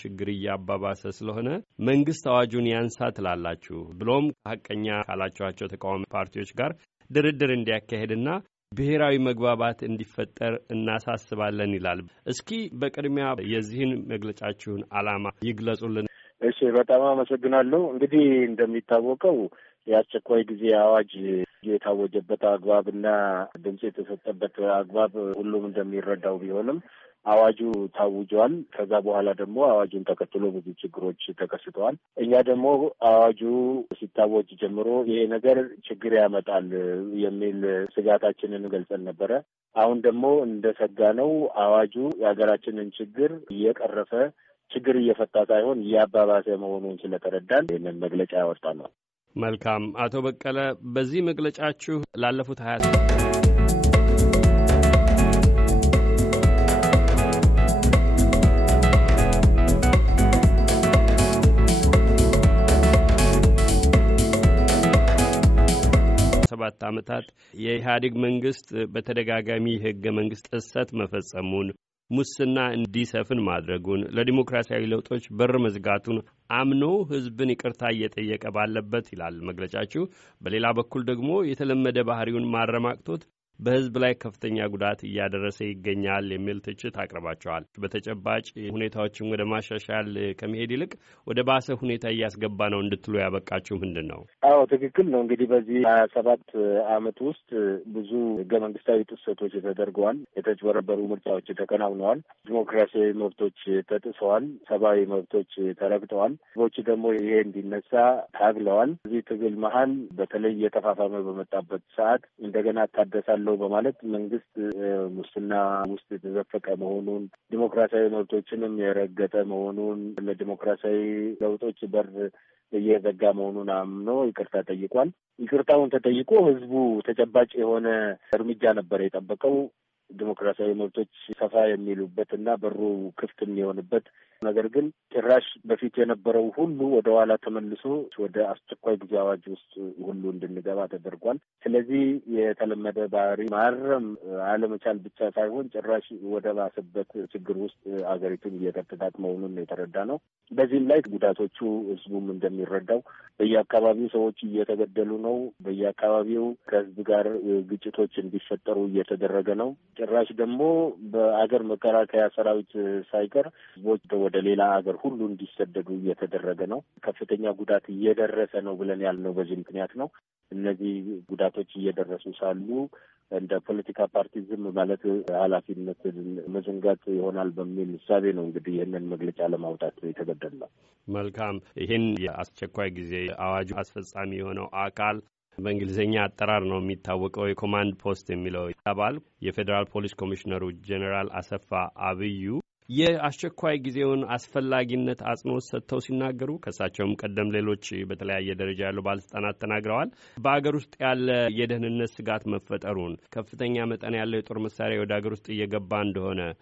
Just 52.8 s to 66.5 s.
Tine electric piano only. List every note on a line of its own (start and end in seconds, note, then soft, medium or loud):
52.83 53.16 A3 loud
52.83 53.16 F#4 medium
52.83 53.16 E5 loud
53.18 53.38 A3 medium
53.18 53.38 F#4 medium
53.18 53.38 G#5 loud
53.58 53.67 A3 loud
53.58 53.67 F#4 medium
53.58 53.67 E5 loud
53.93 54.41 A3 medium
53.93 54.41 F#4 medium
53.93 54.41 E5 loud
54.43 54.80 A3 medium
54.43 54.80 F#4 medium
54.43 54.80 E5 loud
54.83 55.16 A3 loud
54.83 55.16 F#4 medium
54.83 55.16 E5 loud
55.18 55.38 A3 medium
55.18 55.38 F#4 medium
55.18 55.38 G#5 loud
55.58 55.67 A3 loud
55.58 55.67 F#4 medium
55.58 55.67 E5 loud
55.93 56.41 A3 medium
55.93 56.41 F#4 medium
55.93 56.41 E5 loud
56.43 56.79 B3 medium
56.43 56.79 G#4 medium
56.43 56.79 E5 loud
56.83 57.16 B3 loud
56.83 57.16 G#4 medium
56.83 57.16 E5 loud
57.18 57.38 B3 medium
57.18 57.38 G#4 medium
57.18 57.38 G#5 loud
57.58 57.67 B3 loud
57.58 57.67 G#4 medium
57.58 57.67 E5 loud
57.93 58.41 B3 medium
57.93 58.41 G#4 medium
57.93 58.41 E5 loud
58.43 58.79 B3 medium
58.43 58.79 G#4 medium
58.43 58.79 E5 loud
58.83 59.16 B3 loud
58.83 59.16 G#4 medium
58.83 59.16 E5 loud
59.18 59.38 B3 medium
59.18 59.38 G#4 medium
59.18 59.38 G#5 loud
59.58 59.67 B3 loud
59.58 59.67 G#4 medium
59.58 59.67 E5 loud
59.83 59.92 B3 loud
59.83 59.92 G#4 medium
59.83 59.92 F#5 loud
60.18 60.41 B3 medium
60.18 60.41 G#4 medium
60.18 60.41 F#5 loud
60.43 60.79 A3 medium
60.43 60.79 F#4 medium
60.43 60.79 E5 medium
60.83 61.16 A3 loud
60.83 61.16 F#4 medium
60.83 61.16 E5 loud
61.18 61.38 A3 medium
61.18 61.38 F#4 medium
61.18 61.38 G#5 loud
61.58 61.67 A3 medium
61.58 61.68 F#4 medium
61.58 61.67 E5 loud
61.93 62.41 A3 medium
61.93 62.41 F#4 medium
61.93 62.41 E5 loud
62.43 62.79 A3 medium
62.43 62.79 F#4 medium
62.43 62.79 E5 medium
62.83 63.16 A3 loud
62.83 63.16 F#4 medium
62.83 63.16 E5 loud
63.18 63.38 A3 medium
63.18 63.38 F#4 medium
63.18 63.38 G#5 loud
63.58 63.67 A3 loud
63.58 63.67 F#4 medium
63.58 63.67 E5 loud
63.93 64.41 A3 loud
63.93 64.41 F#4 medium
63.93 64.41 E5 loud
64.43 64.79 B3 medium
64.43 64.80 G#4 medium
64.43 64.79 E5 loud
64.83 65.16 B3 loud
64.83 65.16 G#4 medium
64.83 65.16 E5 loud
65.18 65.38 B3 medium
65.18 65.38 G#4 medium
65.18 65.38 G#5 loud
65.58 65.67 B3 loud
65.58 65.67 G#4 medium
65.58 65.67 E5 loud
65.93 66.41 B3 medium
65.93 66.41 G#4 medium
65.93 66.41 E5 loud